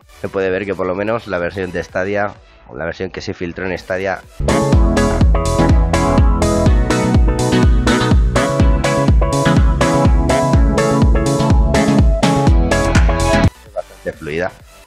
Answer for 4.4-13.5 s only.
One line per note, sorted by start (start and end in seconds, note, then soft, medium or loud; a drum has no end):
4.48 4.59 C#3 medium
4.48 4.56 E3 medium
4.48 4.56 G#3 medium
4.48 4.56 A3 medium
4.48 4.56 C#4 medium
4.48 4.57 E4 medium
4.48 4.72 G#4 medium
4.48 4.73 A4 medium
4.48 4.73 C#5 medium
4.48 open hi-hat loud
4.62 4.70 C#3 medium
4.72 4.92 E2 medium
4.72 4.94 E3 medium
4.72 4.94 G#3 medium
4.72 4.94 B3 medium
4.72 4.94 C#4 medium
4.72 4.95 E4 medium
4.72 kick loud
4.96 5.07 E1 medium
4.96 5.05 E3 medium
4.96 5.05 G#3 medium
4.96 5.05 B3 medium
4.96 5.05 C#4 medium
4.96 5.16 E4 loud
4.96 5.05 E4 medium
4.96 5.16 G#4 medium
4.96 5.16 C#5 loud
4.96 open hi-hat loud
5.10 5.19 E1 medium
5.21 5.41 E2 medium
5.21 kick loud
5.34 5.64 E4 medium
5.34 5.64 G#4 medium
5.34 5.64 C#5 medium
5.45 5.56 E1 medium
5.45 open hi-hat loud
5.58 5.67 E1 medium
5.58 5.65 E3 loud
5.58 5.65 G#3 medium
5.58 5.65 B3 medium
5.58 5.65 C#4 medium
5.58 5.65 E4 loud
5.69 5.95 E2 medium
5.69 5.82 E3 medium
5.69 5.82 G#3 medium
5.69 5.82 B3 medium
5.69 5.82 C#4 medium
5.69 5.82 E4 medium
5.69 kick loud
5.93 6.04 E1 medium
5.93 6.15 E3 medium
5.93 6.15 G#3 medium
5.93 6.15 B3 medium
5.93 6.15 C#4 medium
5.93 6.18 E4 loud
5.93 6.16 E4 medium
5.93 6.18 G#4 loud
5.93 6.18 C#5 loud
5.93 open hi-hat loud
6.07 6.16 E1 medium
6.18 6.44 E2 medium
6.18 6.64 E3 medium
6.18 6.64 G#3 medium
6.18 6.64 B3 medium
6.18 6.64 C#4 medium
6.18 6.64 E4 medium
6.18 kick loud
6.42 6.53 E1 medium
6.42 6.66 E4 medium
6.42 6.66 G#4 medium
6.42 6.66 D#5 medium
6.42 open hi-hat loud
6.56 6.64 E1 medium
6.66 6.86 B1 medium
6.66 6.88 F#3 medium
6.66 6.88 A3 medium
6.66 6.88 B3 medium
6.66 6.88 D#4 medium
6.66 6.88 F#4 loud
6.66 kick loud
6.90 7.01 B2 medium
6.90 7.49 F#3 medium
6.90 7.49 A3 medium
6.90 7.49 B3 medium
6.90 7.09 D#4 loud
6.90 7.49 D#4 medium
6.90 7.49 F#4 medium
6.90 7.09 A4 medium
6.90 7.09 B4 loud
6.90 open hi-hat medium
7.04 7.12 B2 medium
7.14 7.34 B1 medium
7.14 kick loud
7.27 7.57 D#4 medium
7.27 7.58 A4 medium
7.27 7.58 B4 medium
7.39 7.49 B2 medium
7.39 open hi-hat loud
7.52 7.61 B2 medium
7.52 7.85 F#3 medium
7.52 7.85 A3 medium
7.52 7.85 B3 medium
7.52 7.85 D#4 medium
7.52 7.85 F#4 medium
7.63 7.89 B1 medium
7.63 kick loud
7.86 7.98 B2 medium
7.86 7.95 F#3 medium
7.86 7.95 A3 medium
7.86 7.95 B3 medium
7.86 8.11 D#4 loud
7.86 7.95 D#4 medium
7.86 7.95 F#4 loud
7.86 8.11 A4 loud
7.86 8.11 B4 loud
7.86 open hi-hat medium
8.00 8.09 B2 medium
8.00 8.07 F#3 medium
8.00 8.07 A3 medium
8.00 8.07 B3 medium
8.00 8.07 D#4 medium
8.00 8.07 A4 medium
8.11 8.37 B1 medium
8.11 kick loud
8.35 8.46 C#3 medium
8.35 8.43 E3 medium
8.35 8.44 G#3 medium
8.35 8.44 B3 medium
8.35 8.44 C#4 medium
8.35 8.75 E4 medium
8.35 8.44 E4 medium
8.35 8.75 B4 medium
8.35 8.76 C#5 loud
8.35 open hi-hat loud
8.49 8.58 C#3 medium
8.59 8.80 C#2 medium
8.59 8.81 E3 medium
8.59 8.81 G#3 medium
8.59 8.81 B3 medium
8.59 8.82 C#4 medium
8.59 8.82 E4 medium
8.59 kick loud
8.84 8.95 C#3 medium
8.84 8.92 E3 medium
8.84 8.92 G#3 medium
8.84 8.92 B3 medium
8.84 8.92 C#4 medium
8.84 9.03 E4 loud
8.84 8.92 E4 medium
8.84 9.03 B4 loud
8.84 9.03 C#5 loud
8.84 open hi-hat medium
8.97 9.06 C#3 medium
9.08 9.28 C#2 medium
9.08 kick loud
9.21 9.51 E4 medium
9.21 9.51 B4 medium
9.21 9.51 C#5 medium
9.32 9.43 C#3 medium
9.32 open hi-hat loud
9.45 9.54 C#3 medium
9.45 9.52 E3 loud
9.45 9.52 G#3 medium
9.45 9.52 B3 medium
9.45 9.52 C#4 medium
9.45 9.52 E4 loud
9.56 9.82 C#2 medium
9.56 9.69 G#3 medium
9.56 9.69 B3 medium
9.56 9.69 C#4 medium
9.56 9.69 E4 medium
9.56 kick loud
9.81 9.91 C#3 medium
9.81 10.02 E3 medium
9.81 10.02 G#3 medium
9.81 10.03 B3 medium
9.81 10.03 C#4 medium
9.81 10.05 E4 loud
9.81 10.03 E4 medium
9.81 10.05 B4 loud
9.81 10.05 C#5 loud
9.81 open hi-hat loud
9.94 10.03 C#3 medium
10.05 10.31 C#2 medium
10.05 10.51 G#3 medium
10.05 10.51 B3 medium
10.05 10.51 C#4 medium
10.05 10.51 E4 medium
10.05 kick loud
10.29 10.40 C#3 medium
10.29 10.53 E4 medium
10.29 10.54 B4 medium
10.29 10.54 E5 medium
10.29 open hi-hat medium
10.42 10.51 C#3 medium
10.53 10.73 C#2 medium
10.53 10.75 E3 medium
10.53 10.75 G#3 medium
10.53 10.75 A3 medium
10.53 10.75 C#4 medium
10.53 10.75 E4 loud
10.53 kick loud
10.77 10.88 C#3 medium
10.77 11.36 E3 medium
10.77 11.36 A3 medium
10.77 11.36 C#4 medium
10.77 11.37 E4 medium
10.77 10.96 G#4 loud
10.77 10.96 A4 loud
10.77 10.97 C#5 loud
10.77 open hi-hat medium
10.91 11.00 C#3 medium
11.02 11.21 C#2 medium
11.02 kick loud
11.15 11.45 G#4 medium
11.15 11.45 A4 medium
11.15 11.45 C#5 medium
11.26 11.36 C#3 medium
11.26 open hi-hat loud
11.39 11.48 C#3 medium
11.39 11.72 E3 medium
11.39 11.72 A3 medium
11.39 11.72 C#4 medium
11.39 11.72 E4 medium
11.50 11.75 C#2 medium
11.50 kick loud
11.74 11.85 C#3 medium
11.74 11.82 E3 medium
11.74 11.82 G#3 medium
11.74 11.82 A3 medium
11.74 11.83 C#4 medium
11.74 11.83 E4 loud
11.74 11.98 G#4 loud
11.74 11.99 A4 loud
11.74 11.97 C#5 medium
11.74 11.98 E5 loud
11.74 open hi-hat loud
11.88 11.96 C#3 medium
11.88 11.94 E3 medium
11.88 11.94 G#3 medium
11.88 11.94 A3 medium
11.88 11.94 C#4 medium
11.88 11.95 G#4 medium
11.98 12.09 C#2 medium
11.98 12.21 E5 medium
11.98 kick loud
12.22 12.33 C#3 medium
12.22 12.31 E3 medium
12.22 12.31 G#3 medium
12.22 12.31 A3 medium
12.22 12.31 C#4 medium
12.22 12.31 E4 medium
12.22 12.47 G#4 medium
12.22 12.47 A4 medium
12.22 12.47 C#5 medium
12.22 12.45 G#5 medium
12.22 snare medium
12.22 open hi-hat loud
12.36 12.45 C#3 medium
12.47 12.67 E2 medium
12.47 12.69 E3 medium
12.47 12.69 G#3 medium
12.47 12.69 B3 medium
12.47 12.69 C#4 medium
12.47 13.48 E4 medium
12.47 12.69 E4 medium
12.47 13.48 C#5 medium
12.47 13.48 G#5 medium
12.47 kick loud
12.47 closed hi-hat medium
12.71 12.82 E1 medium
12.71 12.79 E3 medium
12.71 12.79 G#3 medium
12.71 12.79 B3 medium
12.71 12.79 C#4 medium
12.71 12.90 E4 loud
12.71 12.79 E4 medium
12.71 12.90 G#4 medium
12.71 12.90 C#5 loud
12.71 open hi-hat loud
12.84 12.93 E1 medium
12.84 closed hi-hat medium
12.95 13.15 E2 medium
12.95 kick loud
12.95 clap loud
12.95 closed hi-hat medium
13.09 13.38 E4 medium
13.09 13.38 G#4 medium
13.09 13.39 C#5 medium
13.20 13.30 E1 medium
13.20 open hi-hat loud
13.33 13.42 E1 medium
13.33 13.39 E3 loud
13.33 13.39 G#3 medium
13.33 13.39 B3 medium
13.33 13.40 C#4 medium
13.33 13.40 E4 loud
13.33 closed hi-hat medium
13.43 13.48 E2 medium
13.43 13.48 E3 medium
13.43 13.48 C#4 medium
13.43 13.48 E4 medium
13.43 kick loud
13.43 closed hi-hat medium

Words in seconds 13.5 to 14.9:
es bastante fluida.